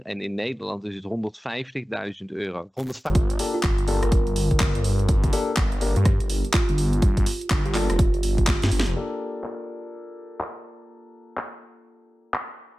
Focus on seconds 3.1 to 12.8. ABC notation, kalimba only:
X:1
M:4/4
L:1/16
Q:"Swing 16ths" 1/4=124
K:Gm
V:1 name="Kalimba"
z3 F z3 B3 z6 | z6 z G z4 F z3 | z4 z G F F z8 | z16 |
z16 |]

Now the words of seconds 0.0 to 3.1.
En in Nederland is het 150.000 euro.